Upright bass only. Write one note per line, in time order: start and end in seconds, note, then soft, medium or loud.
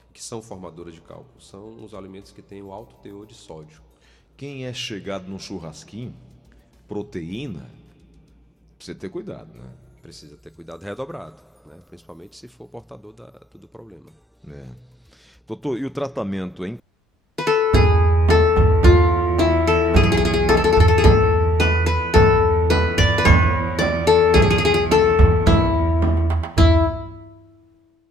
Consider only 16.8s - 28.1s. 17.74 18.42 E2 medium
18.57 18.79 E2 medium
18.85 19.75 E2 medium
19.94 20.62 B1 medium
20.77 21.00 E2 medium
21.05 21.95 E2 medium
22.15 22.83 E2 medium
22.99 23.21 E2 medium
23.26 24.17 E2 medium
24.37 25.04 B1 medium
25.19 25.42 E2 medium
25.46 26.37 E2 medium
26.58 26.83 E2 medium